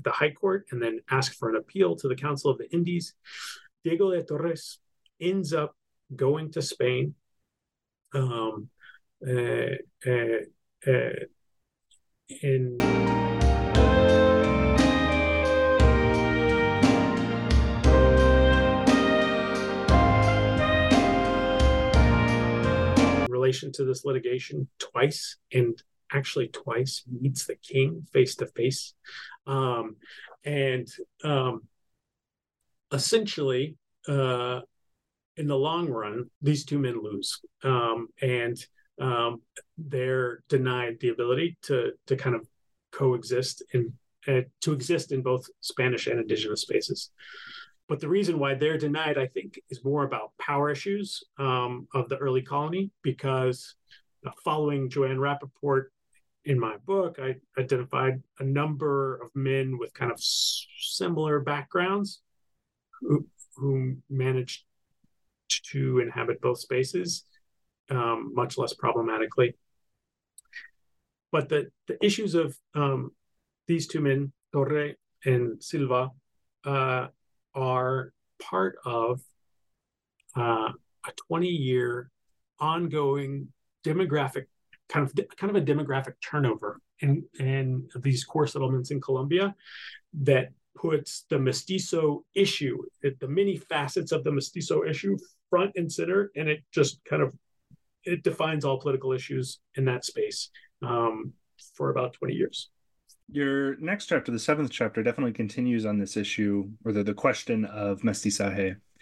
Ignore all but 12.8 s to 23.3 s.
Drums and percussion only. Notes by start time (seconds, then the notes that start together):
13.07 ride
13.41 kick, ride, tambourine
13.75 kick, ride, tambourine
14.08 ride, tambourine
14.44 ride
14.78 snare, ride, tambourine
15.12 ride
15.45 ride, tambourine
15.80 kick, ride, tambourine
16.14 ride, tambourine
16.49 ride
16.83 snare, ride, tambourine
17.17 ride
17.50 kick, ride, tambourine
17.84 kick, ride, tambourine
18.17 ride, tambourine
18.53 ride
18.87 snare, ride, tambourine
19.21 ride
19.55 ride, tambourine
19.88 kick, ride, tambourine
20.22 ride, tambourine
20.57 ride
20.91 snare, ride, tambourine
21.25 ride
21.59 kick, ride, tambourine
21.93 kick, ride, tambourine
22.28 ride, tambourine
22.63 ride
22.96 snare, ride, tambourine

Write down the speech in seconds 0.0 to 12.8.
the High Court, and then ask for an appeal to the Council of the Indies. Diego de Torres ends up going to Spain. Um, uh, uh, uh in